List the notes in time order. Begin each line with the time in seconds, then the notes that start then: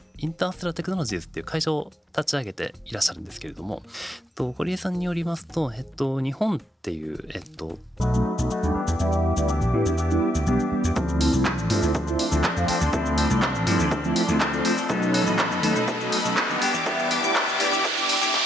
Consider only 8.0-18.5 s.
Already playing: B1 A4 D#5 B5
8.01 F#3 A3 D#4 F#4, cabasa
8.14 F#3 A3 C#4 D#4, cabasa
8.38 B1 F#3 A3 C#4 D#4, cabasa
8.50 F#3 A3 D#4 F#4, cabasa
8.63 D#2 G3 B3 D4 G4, cabasa
8.75 E3 B3 D4 G4 E5 D6, muted slap bass stroke
8.88 E2, cabasa
8.99 E2 G3 B3 D4 E4, cabasa
9.12 cabasa
9.37 D2 G3 B3 D4 E4, cabasa
9.48 E3 B3 D4 G4, cabasa
9.61 B1, cabasa
9.73 A2 G3 B3 D4 E4
9.86 E2, cabasa
9.97 E3 B3 D4 G4, cabasa
10.10 G3 B3 D4 E4, cabasa
10.35 D2, cabasa
10.46 B1 E3 G3 B3 D4 G4, cabasa
10.60 cabasa
10.71 G3 B3 D4 G4, muted slap bass stroke
10.84 E2, cabasa
10.96 D2 F3 A3 C4 D4 E4 A4 D5 C6, kick, riser, cabasa
11.09 cabasa
11.20 F3 C4 D4 A4, open hi-hat
11.33 C2 F3 A3 C4 D4 E4 A4, cabasa
11.45 F3 C4 D4 A4, kick, clap, cabasa
11.58 A1, cabasa
11.69 G2 F3 A3 C4 D4 E4 A4, open hi-hat
11.82 D2 C4 D4 A4, cabasa
11.94 F3 C4 D4, kick, cabasa
12.06 F3 A3 C4 D4 E4 A4, cabasa
12.19 open hi-hat
12.32 D2 F3 A3 C4 D4 E4 A4, cabasa
12.44 F3 C4 D4 A4, kick, clap, cabasa
12.56 F2 F3 A3 C4 F4, cabasa
12.68 F3 C4 D4 A4, muted slap bass stroke, open hi-hat
12.81 D2 C4 D4 A4, cabasa
12.93 D2 F3 A3 C4 D4 E4 A4, kick, cabasa
13.06 cabasa
13.17 F3 C4 D4 A4, open hi-hat
13.30 C2 F3 A3 C4 D4 E4 A4, cabasa
13.42 F3 C4 D4 A4, kick, clap, cabasa
13.55 A1, cabasa
13.66 G2 F3 A3 C4 D4 E4 A4, open hi-hat
13.79 D2 C4 D4 A4, cabasa
13.91 F3 C4 D4 A4, kick, cabasa
14.03 F3 A3 C4 D4 E4 A4, cabasa
14.16 open hi-hat
14.28 D2 F3 A3 C4 D4 E4 A4, cabasa
14.40 F3 C4 D4 A4, kick, clap, cabasa
14.52 F3 A3 C4 F4, cabasa
14.65 F3 C4 D4 A4, open hi-hat
14.77 C4 D4 A4, cabasa
14.89 B1 F#3 A3 B3 C#4 D#4 A4 D#5 B5, kick, cabasa
15.02 cabasa
15.13 F#3 B3 D#4 A4, open hi-hat
15.26 A1 F#3 A3 B3 C#4 D#4 A4, cabasa
15.38 F#3 B3 D#4 A4, kick, clap, cabasa
15.51 F#2, cabasa
15.62 D#2 F#3 A3 B3 C#4 D#4 A4, open hi-hat
15.75 B1 B3 D#4 A4, cabasa
15.87 F#3 B3 D#4 A4, kick, cabasa
16.00 F#3 A3 B3 C#4 D#4 A4, cabasa
16.12 open hi-hat
16.24 B1 F#3 A3 B3 C#4 D#4 A4, cabasa
16.36 F#3 B3 D#4 A4, kick, clap, cabasa
16.49 D#2 G3 B3 D4 G4, cabasa
16.61 B3 D4 G4 E5 D6, open hi-hat
16.74 E2 D4 G4, cabasa
16.86 G3 B3 D4 E4 G4, kick, cabasa
16.99 cabasa
17.10 B3 D4 G4, open hi-hat
17.23 D2 G3 B3 D4 E4 G4, cabasa
17.35 B3 D4 G4, kick, clap, cabasa
17.48 B1, cabasa
17.59 A2 G3 B3 D4 E4 G4, open hi-hat
17.72 E2 D4 G4, cabasa
17.84 B3 D4 G4, kick, cabasa
17.97 G3 B3 D4 E4 G4, cabasa
18.09 open hi-hat
18.21 D2 G3 B3 D4 E4 G4, cabasa
18.34 snare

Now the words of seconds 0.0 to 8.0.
インターステラテクノロジーズっていう会社を立ち上げていらっしゃるんですけれども、と堀江さんによりますと、えっと、日本っていう、えっと、